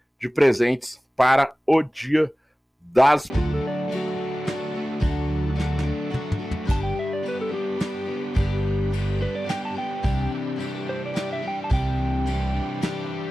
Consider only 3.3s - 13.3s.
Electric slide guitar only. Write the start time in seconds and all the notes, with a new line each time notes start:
3.38 F4
3.54 A4
3.67 D5
3.95 F#4
6.71 A5
6.83 G5
6.99 E5
7.13 D5
7.28 B4
7.41 A4
7.54 G4
9.22 B4
9.35 D5
9.50 G5
9.65 A5
9.78 G5
10.89 C5
11.06 D5
11.33 E5
11.48 G5
11.64 A5
11.73 G5